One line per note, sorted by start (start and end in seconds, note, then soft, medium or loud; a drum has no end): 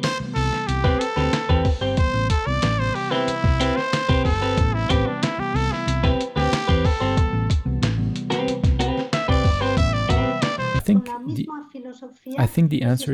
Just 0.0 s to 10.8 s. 0.03 0.18 C5 loud
0.03 snare loud
0.03 closed hi-hat medium
0.20 0.96 C3 medium
0.20 0.96 E3 medium
0.20 0.96 G3 medium
0.20 0.26 A3 medium
0.20 muted fingered electric bass stroke soft
0.27 1.00 B3 medium
0.35 0.49 C2 medium
0.35 0.69 A4 loud
0.35 open hi-hat soft
0.53 snare soft
0.67 0.94 C2 medium
0.67 1.01 G4 medium
0.67 closed hi-hat medium
0.84 1.02 C4 medium
0.84 1.02 G4 medium
0.84 1.01 B4 medium
0.84 kick loud
0.84 snare soft
0.99 1.65 A4 loud
0.99 closed hi-hat medium
1.16 1.30 D2 medium
1.16 1.31 C4 medium
1.16 1.30 G4 medium
1.16 1.30 B4 medium
1.16 snare soft
1.33 snare loud
1.33 closed hi-hat medium
1.49 1.62 E2 loud
1.49 1.67 C4 medium
1.49 1.67 G4 medium
1.49 1.66 B4 medium
1.49 kick medium
1.65 kick medium
1.65 open hi-hat medium
1.81 1.94 G1 medium
1.81 1.96 C4 soft
1.81 1.95 G4 medium
1.81 1.95 C5 medium
1.97 2.27 C3 medium
1.97 2.27 E3 medium
1.97 2.27 G3 medium
1.97 2.27 B3 medium
1.97 2.29 C5 loud
1.97 kick loud
1.97 closed hi-hat medium
2.14 2.27 A1 medium
2.30 2.48 A4 loud
2.30 kick medium
2.30 closed hi-hat medium
2.46 2.60 C2 medium
2.46 2.66 C3 medium
2.46 2.66 E3 medium
2.46 2.66 G3 medium
2.46 2.66 B3 medium
2.46 2.81 D5 medium
2.62 2.89 A1 loud
2.62 snare loud
2.62 closed hi-hat medium
2.79 3.56 C3 medium
2.79 3.56 E3 medium
2.79 3.56 G3 medium
2.79 3.56 B3 medium
2.79 2.96 C5 medium
2.95 3.13 G4 medium
2.95 open hi-hat soft
3.11 3.29 C4 medium
3.11 3.78 E4 loud
3.11 3.29 G4 medium
3.11 3.29 B4 medium
3.11 snare soft
3.27 muted fingered electric bass stroke soft
3.27 closed hi-hat medium
3.44 3.70 C2 medium
3.44 kick medium
3.44 snare soft
3.60 3.77 C4 medium
3.60 3.78 G4 medium
3.60 3.78 B4 loud
3.60 closed hi-hat medium
3.76 4.24 C5 loud
3.76 snare soft
3.93 snare loud
3.93 closed hi-hat medium
4.09 4.22 C2 medium
4.09 4.26 C4 medium
4.09 4.26 G4 medium
4.09 4.26 B4 medium
4.09 kick medium
4.24 4.41 F#1 medium
4.24 4.75 A4 loud
4.24 kick medium
4.24 open hi-hat medium
4.41 4.54 G1 medium
4.41 4.55 C4 medium
4.41 4.55 G4 medium
4.41 4.55 B4 medium
4.57 4.84 A1 loud
4.57 4.86 C3 medium
4.57 4.86 E3 medium
4.57 4.86 G3 medium
4.57 4.87 B3 medium
4.57 kick loud
4.57 closed hi-hat medium
4.74 4.92 E4 medium
4.89 5.03 A1 loud
4.89 5.07 C4 medium
4.89 5.08 G4 medium
4.89 5.07 G4 medium
4.89 5.08 B4 medium
4.89 kick medium
4.89 closed hi-hat medium
5.06 5.25 C3 medium
5.06 5.25 E3 medium
5.06 5.26 G3 medium
5.06 5.26 B3 medium
5.06 5.24 D4 medium
5.23 5.41 E4 medium
5.23 snare loud
5.23 closed hi-hat medium
5.38 6.15 C3 medium
5.38 6.16 E3 medium
5.38 6.15 G3 medium
5.38 6.16 B3 medium
5.38 5.57 G4 medium
5.38 muted fingered electric bass stroke soft
5.54 5.68 C2 loud
5.54 5.74 A4 loud
5.54 open hi-hat soft
5.72 6.10 E4 medium
5.72 snare soft
5.87 6.14 C2 loud
5.87 closed hi-hat medium
6.04 6.21 C4 medium
6.04 6.21 G4 medium
6.04 6.21 B4 medium
6.04 kick medium
6.04 snare soft
6.21 closed hi-hat medium
6.36 6.49 D2 medium
6.36 6.50 C4 soft
6.36 6.50 G4 medium
6.36 6.87 G4 loud
6.36 6.49 B4 medium
6.36 snare soft
6.53 snare loud
6.53 closed hi-hat medium
6.68 6.82 E2 loud
6.68 6.86 C4 medium
6.68 6.86 G4 medium
6.68 6.85 B4 medium
6.68 kick medium
6.85 7.50 A4 medium
6.85 kick medium
6.85 open hi-hat medium
7.00 7.14 G1 medium
7.00 7.15 C4 soft
7.00 7.15 G4 medium
7.00 7.14 C5 medium
7.17 7.46 C3 medium
7.17 7.46 E3 medium
7.17 7.46 G3 medium
7.17 7.46 B3 medium
7.17 kick loud
7.17 closed hi-hat medium
7.33 7.46 A1 medium
7.50 kick medium
7.50 closed hi-hat medium
7.65 7.79 C2 medium
7.65 7.85 C3 medium
7.65 7.85 E3 medium
7.65 7.85 G3 medium
7.65 7.85 B3 medium
7.82 8.08 A1 medium
7.82 snare loud
7.82 closed hi-hat medium
7.98 8.75 C3 medium
7.98 8.75 E3 medium
7.98 8.75 G3 medium
7.98 8.75 B3 medium
8.16 closed hi-hat medium
8.30 8.51 C4 medium
8.30 8.51 G4 medium
8.30 8.51 B4 medium
8.30 snare soft
8.30 closed hi-hat medium
8.47 muted fingered electric bass stroke soft
8.47 closed hi-hat medium
8.63 8.90 C2 medium
8.63 kick loud
8.63 snare soft
8.63 closed hi-hat medium
8.79 9.00 C4 medium
8.79 9.00 G4 medium
8.79 9.00 B4 medium
8.79 closed hi-hat medium
8.97 snare soft
9.13 9.28 E5 medium
9.13 snare loud
9.13 closed hi-hat medium
9.28 9.42 C2 medium
9.28 9.46 C4 medium
9.28 9.46 G4 medium
9.28 9.45 B4 medium
9.28 9.63 D5 loud
9.28 kick medium
9.44 9.60 F#1 medium
9.44 kick medium
9.44 open hi-hat medium
9.60 9.74 G1 medium
9.60 9.75 C4 medium
9.60 9.75 G4 medium
9.60 9.74 B4 medium
9.60 9.77 C5 medium
9.77 10.03 A1 loud
9.77 10.06 C3 medium
9.77 10.06 E3 medium
9.77 10.06 G3 medium
9.77 10.06 B3 medium
9.77 9.95 E5 loud
9.77 kick loud
9.77 closed hi-hat medium
9.94 10.12 D5 loud
10.09 10.23 A1 medium
10.09 10.29 C4 medium
10.09 10.30 G4 medium
10.09 10.30 B4 medium
10.09 10.44 E5 medium
10.09 kick medium
10.09 closed hi-hat medium
10.25 10.45 C3 medium
10.25 10.45 E3 medium
10.25 10.45 G3 medium
10.25 10.45 B3 medium
10.42 10.58 D5 loud
10.42 snare loud
10.42 closed hi-hat medium
10.57 10.79 B2 medium
10.57 10.79 C3 medium
10.57 10.79 E3 medium
10.57 10.79 G3 medium
10.57 10.79 C5 medium
10.57 muted fingered electric bass stroke soft
10.74 10.79 C2 medium
10.74 open hi-hat medium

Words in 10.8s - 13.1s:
think the I think the answer